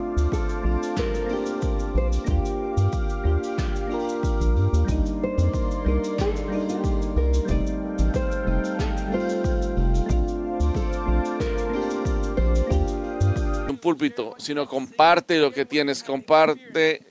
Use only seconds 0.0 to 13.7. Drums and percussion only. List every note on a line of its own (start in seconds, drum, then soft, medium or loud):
0.17 open hi-hat medium
0.17 cabasa medium
0.32 kick medium
0.32 open hi-hat medium
0.32 cabasa medium
0.49 cabasa soft
0.65 open hi-hat soft
0.82 open hi-hat medium
0.82 cabasa medium
0.96 kick loud
0.96 snare medium
0.96 open hi-hat medium
0.96 cabasa medium
1.15 cabasa soft
1.29 open hi-hat medium
1.36 open hi-hat medium
1.46 open hi-hat medium
1.46 cabasa medium
1.61 kick loud
1.61 open hi-hat medium
1.61 cabasa medium
1.79 cabasa soft
1.95 open hi-hat soft
2.13 open hi-hat medium
2.13 cabasa medium
2.27 kick loud
2.27 open hi-hat medium
2.27 cabasa medium
2.45 cabasa soft
2.77 open hi-hat medium
2.77 cabasa medium
2.92 kick loud
2.92 open hi-hat medium
2.92 cabasa medium
3.10 cabasa soft
3.24 open hi-hat soft
3.43 open hi-hat medium
3.43 cabasa medium
3.58 kick loud
3.58 snare medium
3.58 open hi-hat medium
3.58 cabasa medium
3.76 cabasa medium
3.90 open hi-hat medium
3.99 open hi-hat medium
4.08 open hi-hat medium
4.08 cabasa medium
4.23 kick loud
4.23 open hi-hat medium
4.23 cabasa medium
4.41 cabasa medium
4.56 open hi-hat soft
4.74 open hi-hat medium
4.74 cabasa medium
4.88 kick loud
4.88 open hi-hat medium
4.88 cabasa medium
5.06 cabasa soft
5.37 open hi-hat soft
5.37 cabasa medium
5.53 kick medium
5.53 open hi-hat medium
5.53 cabasa medium
5.71 cabasa soft
5.86 open hi-hat soft
6.03 open hi-hat medium
6.03 cabasa medium
6.18 kick medium
6.18 snare medium
6.18 open hi-hat medium
6.18 cabasa medium
6.36 cabasa medium
6.52 open hi-hat medium
6.60 open hi-hat medium
6.69 open hi-hat medium
6.69 cabasa medium
6.84 kick loud
6.84 open hi-hat medium
6.84 cabasa medium
7.02 cabasa soft
7.16 open hi-hat soft
7.33 open hi-hat medium
7.33 cabasa medium
7.48 kick loud
7.48 open hi-hat medium
7.48 cabasa medium
7.67 cabasa soft
7.98 open hi-hat medium
7.98 cabasa medium
8.13 kick medium
8.13 open hi-hat medium
8.13 cabasa medium
8.32 cabasa soft
8.47 open hi-hat soft
8.64 open hi-hat medium
8.64 cabasa medium
8.79 kick loud
8.79 snare medium
8.79 open hi-hat medium
8.79 cabasa medium
8.97 cabasa soft
9.12 open hi-hat medium
9.20 open hi-hat medium
9.29 open hi-hat medium
9.29 cabasa medium
9.44 kick medium
9.44 open hi-hat medium
9.44 cabasa medium
9.62 cabasa soft
9.76 open hi-hat soft
9.94 open hi-hat medium
9.94 cabasa medium
10.09 kick loud
10.09 open hi-hat medium
10.09 cabasa medium
10.28 cabasa soft
10.60 open hi-hat medium
10.60 cabasa medium
10.74 kick medium
10.74 open hi-hat medium
10.74 cabasa medium
10.93 cabasa soft
11.08 open hi-hat soft
11.25 open hi-hat medium
11.25 cabasa medium
11.40 kick loud
11.40 snare medium
11.40 open hi-hat medium
11.40 cabasa medium
11.58 cabasa soft
11.73 open hi-hat medium
11.81 open hi-hat medium
11.90 open hi-hat medium
11.90 cabasa medium
12.05 kick medium
12.05 open hi-hat medium
12.05 cabasa medium
12.23 cabasa medium
12.37 open hi-hat soft
12.55 open hi-hat medium
12.55 cabasa medium
12.70 kick loud
12.70 open hi-hat medium
12.70 cabasa medium
12.88 cabasa soft
13.04 open hi-hat medium
13.21 open hi-hat medium
13.21 cabasa medium
13.36 kick medium
13.36 open hi-hat medium
13.36 cabasa medium
13.54 cabasa soft